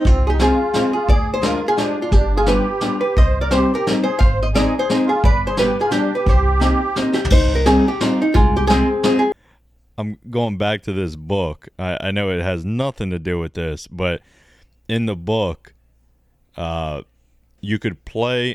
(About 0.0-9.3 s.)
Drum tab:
CC |------------------|------------------|------------------|------------------|
HH |x-----x-----x-----|x-----x-----x-----|x-----x-----x-----|x-----x-----x-----|
SD |------o-----o-----|------o-----o-----|------o-----o-----|------o-----o-----|
FT |------------------|------------------|------------------|------------------|
BD |o-----------------|o-----------------|o-----------------|o-----------------|

CC |------------------|------------------|------------------|x-----------------|
HH |x-----x-----x-----|x-----x-----x-----|x-----x-----x-----|------x-----x-----|
SD |------o-----o-----|------o-----o-----|------o-----o--o--|------o-----o-----|
FT |------------------|------------------|-----------------o|------------------|
BD |o-----------------|o-----------------|o-----------------|o-----------------|

CC |------------------|
HH |x-----x-----x-----|
SD |------o-----o-----|
FT |------------------|
BD |o-----------------|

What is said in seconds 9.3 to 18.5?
I'm going back to this book. I, I know it has nothing to do with this, but in the book, uh, you could play